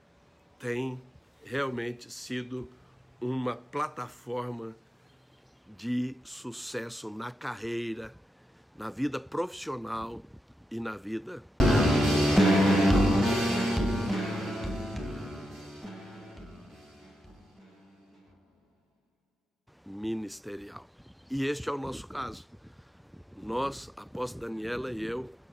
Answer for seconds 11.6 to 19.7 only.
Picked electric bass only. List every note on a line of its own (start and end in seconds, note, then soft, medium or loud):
11.60 12.33 D2 medium
12.36 13.20 G2 loud
13.22 14.06 A#2 medium
14.09 14.93 A2 loud
14.96 15.79 D2 loud
15.82 16.33 A2 loud
16.37 16.67 F2 medium
16.70 17.53 D2 medium
17.56 18.39 G2 medium